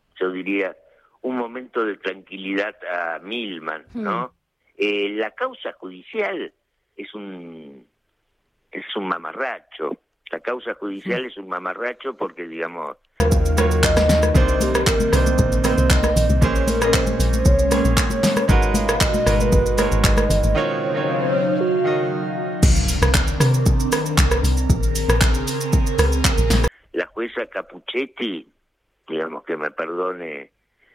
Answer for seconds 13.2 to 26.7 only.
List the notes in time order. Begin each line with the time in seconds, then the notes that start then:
Already playing: D#2 C#3 D#3 F#3 A#3 D#4 F4 F#4 A#4 C#5 F5
13.20 cross-stick, high conga, shaker
13.32 kick, shaker
13.45 shaker
13.57 D#3 A#3 F4 F#4 C#5, cross-stick, high conga, shaker
13.71 shaker
13.83 D#5, kick, clap, shaker
13.96 cross-stick, snare, high conga, shaker
14.09 snare, low conga, shaker
14.23 cross-stick, high conga, shaker
14.34 C2 A#2 C3 D#3 A#3 C4 D4 D#4 C5, kick, low conga, shaker
14.49 shaker
14.60 G4, open hi-hat, high conga, shaker
14.75 cross-stick, shaker
14.87 A#4, kick, clap, shaker
15.00 high conga, shaker
15.12 C2 C3 A#3 D4 D#4 C5, cross-stick, open hi-hat, shaker
15.26 high conga, shaker
15.38 A#1, kick, shaker
15.52 shaker
15.64 C3 A#3 C4 D#4 C5, cross-stick, open hi-hat, high conga, shaker
15.78 C2, shaker
15.90 C2 D#5, kick, clap, shaker
16.03 cross-stick, high conga, shaker
16.16 A#1, open hi-hat, low conga, shaker
16.29 C2, high conga, shaker
16.41 A#1 A#2 G#3 A#3 C#4 G#4 C5 C#5, kick, low conga, shaker
16.55 shaker
16.67 A#4, open hi-hat, high conga, shaker
16.81 A#2 A#3 C#4 G#4 D#5, cross-stick, shaker
16.94 C5, kick, clap, shaker
17.07 high conga, shaker
17.20 A#1, open hi-hat, shaker
17.33 high conga, shaker
17.45 C2 C#5, kick, shaker
17.59 shaker
17.71 A#2 A#3 C4 G#4 C#5, cross-stick, open hi-hat, high conga, shaker
17.78 C#4
17.85 A#1, shaker
17.97 C#5, kick, clap, shaker
18.10 high conga, shaker
18.23 snare, open hi-hat, low conga, shaker
18.36 cross-stick, high conga, shaker
18.48 G#1 B2 G#3 D#4 F#4 A#4 B4 F#5, kick, swell, low conga, shaker
18.62 shaker
18.74 F5, open hi-hat, high conga, shaker
18.89 cross-stick, shaker
18.95 F5
19.01 D#5, kick, clap, shaker
19.14 high conga, shaker
19.26 G#1 G#3 D#4 F#4 A#4 B4, cross-stick, open hi-hat, shaker
19.40 B4, high conga, shaker
19.52 G1, kick, shaker
19.66 shaker
19.77 G#3 D#4 F#4 A#4 C#5, cross-stick, open hi-hat, high conga, shaker
19.92 G#1, shaker
20.04 G#1 D#5, kick, clap, shaker
20.17 cross-stick, high conga, shaker
20.30 G1, open hi-hat, low conga, shaker
20.43 G#1, high conga, shaker
20.55 C#3 D#3 F#3 D#4 F4 F#4 C#5 F5
20.94 D#3 D#4 F4 F#4 C#5
21.60 F#4
21.84 D#3 D#4 F#4 D#5 F5
22.63 C2 D#3 C4 D4 A#4, kick, crash, impact, shaker
22.76 shaker
22.88 open hi-hat, shaker
23.02 C2, cross-stick, shaker
23.14 kick, clap, shaker
23.28 shaker
23.40 C3, cross-stick, open hi-hat, shaker
23.54 shaker
23.66 kick, shaker
23.80 shaker
23.92 cross-stick, open hi-hat, shaker
24.06 shaker
24.18 C2, kick, clap, shaker
24.31 cross-stick, shaker
24.43 C2, open hi-hat, shaker
24.57 shaker
24.70 A#1 C#3 C4 G#4, kick, shaker
24.83 shaker
24.95 open hi-hat, shaker
25.09 A#1, cross-stick, shaker
25.21 kick, clap, shaker
25.34 shaker
25.48 open hi-hat, shaker
25.61 shaker
25.73 kick, shaker
25.87 shaker
25.99 C#2, cross-stick, open hi-hat, shaker
26.12 shaker
26.25 kick, clap, shaker
26.38 A#1, shaker
26.50 A#1, snare, open hi-hat, shaker
26.64 cross-stick, shaker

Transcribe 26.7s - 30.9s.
la jueza Capuchetti, digamos que me perdone,